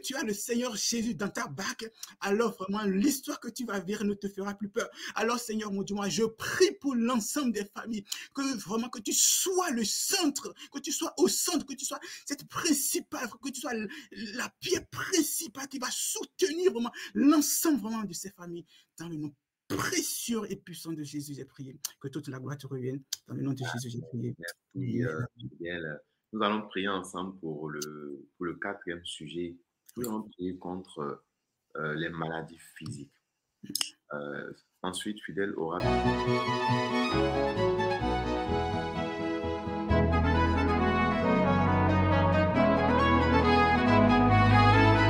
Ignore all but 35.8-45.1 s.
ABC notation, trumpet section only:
X:1
M:3/4
L:1/16
Q:1/4=136
K:E
V:1 name="Trumpet section"
z12 | z12 | z12 | E2 G A B2 A G F3 E |
D2 C2 B,2 D2 C2 D2 | E2 G B c2 B A G3 F | E2 G2 F2 G2 A2 B2 |]